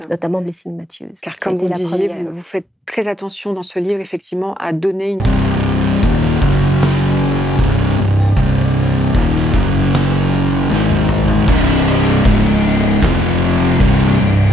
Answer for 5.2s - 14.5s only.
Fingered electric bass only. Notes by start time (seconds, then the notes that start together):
5.25 C1
6.03 D#1
6.42 F#1
7.59 C1
7.99 C1
8.37 C1
9.15 D#1
9.54 F#1
10.71 G#1
11.48 C1
12.25 C#1
13.02 F1
13.81 C1
14.21 C1